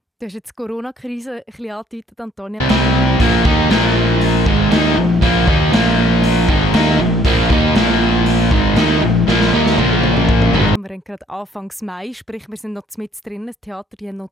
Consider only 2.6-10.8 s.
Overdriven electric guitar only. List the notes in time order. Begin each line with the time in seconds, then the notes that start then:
2.69 C3 G3 C4
3.21 A#2 F3 A#3
3.45 D#3 A#3 D#4
3.70 A#2 F3 A#3
4.47 G#2 D#3 G#3
4.71 D#3 A#3 D#4
4.96 A#2 F3
5.21 A#2 F3 A#3
5.47 D#3 A#3 D#4
5.72 A#2 F3 A#3
6.49 G#2 D#3 G#3
6.74 D#3 A#3 D#4
7.00 A#2 F3
7.25 A#2 F3 A#3
7.51 D#3 A#3 D#4
7.76 A#2 F3 A#3
8.51 G#2 D#3 G#3
8.77 D#3 A#3 D#4
9.02 A#2 F3
9.28 A#2 F3 A#3
9.53 D#3 A#3 D#4
9.78 A#2 F3 A#3
10.55 G#2 D#3 G#3